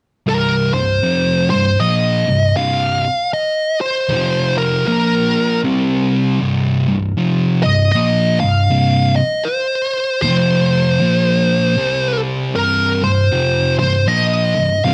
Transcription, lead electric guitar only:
0.28 A#4
0.74 C5
1.50 C5
1.80 D#5
2.56 F5
3.33 D#5
3.81 C5
4.58 A#4
4.87 A#4
7.63 D#5
7.92 D#5
8.40 F5
9.16 D#5
9.45 C5
10.22 C5
12.55 A#4
13.04 C5
13.79 C5
14.08 D#5
14.85 F5

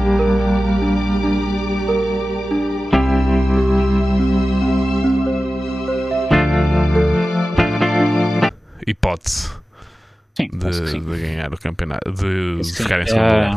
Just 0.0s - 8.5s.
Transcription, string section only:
Already playing: G4 D5 A#5 D6
2.93 E5 C6 E6
6.31 F4 D5 A5 D6

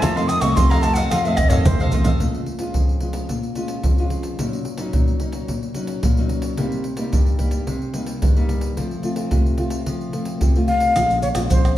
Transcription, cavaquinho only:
0.02 F4 A4 D#5 F5
0.16 A4 D#5 F5
0.41 A4 D#5 F5
0.57 F4 A4 D#5 F5
0.71 A4 D#5 F5
0.84 muted cavaquinho stroke
0.96 A4 D#5 F5
1.12 F4 A4 D#5 F5
1.27 A4 D#5 F5
1.38 muted cavaquinho stroke
1.51 A4 D#5 F5
1.80 A4 D#5 F5
1.93 F4 A4 D#5 F5
2.05 A4 D#5 F5

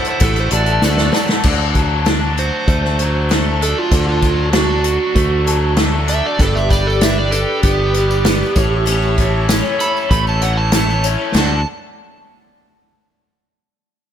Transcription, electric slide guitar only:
0.10 C5
0.24 A4
0.40 C5
0.53 D5
2.39 C5
3.63 A4
3.78 F4
4.09 F4
4.53 F#4
6.09 E5
6.26 D5
6.41 A4
6.55 E5
6.71 D5
6.87 A4
7.02 E5
7.18 D5
7.31 A4
7.64 G4
9.81 B5
10.11 B5
10.29 A5
10.42 F#5
10.57 A5
10.75 A5
11.38 A5

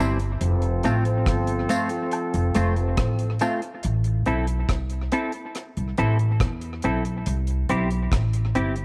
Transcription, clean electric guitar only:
0.00 G3 C4 E4
0.84 A3 C4 F4
1.69 A3 C4 F4
2.55 A3 C4 F4
3.41 A3 C4 F4
4.26 C4 E4 A4
5.12 C4 E4 A4
5.98 C4 E4 A4
6.84 C4 E4 A4
7.70 C4 E4 G4
8.55 C4 E4 G4

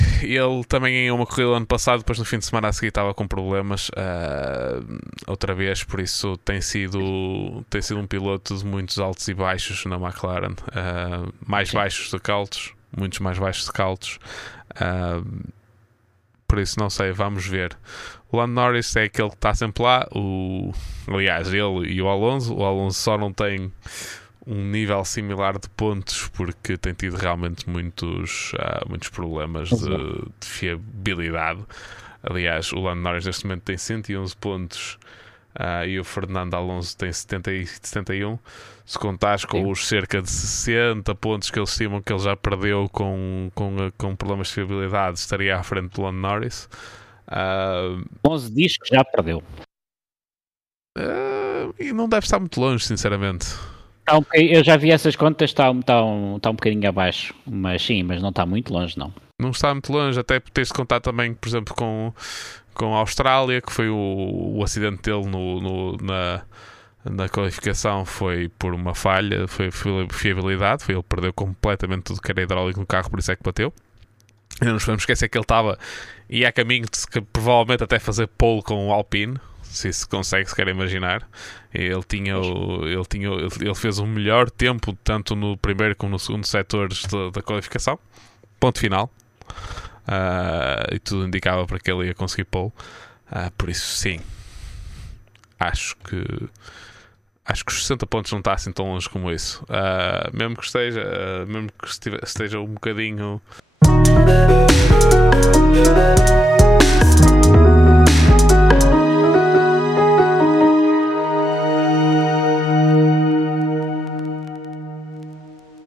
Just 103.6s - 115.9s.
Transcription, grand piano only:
103.85 D#4
104.16 E4
104.26 F#4
104.48 F#4
104.90 G#4
105.11 F#4
105.32 C#4
105.54 D#4
105.85 E4
105.96 F#4
106.17 F#4
106.59 G#4
106.80 F#4
107.02 D#4
107.22 D#4
107.54 E4
107.65 F#4
107.86 F#4
108.29 G#4
108.50 F#4
108.71 C#4
108.92 D#4
109.24 E4
109.34 F#4
109.54 F#4
109.97 G#4
110.18 F#4
110.40 D#4
110.61 D#4

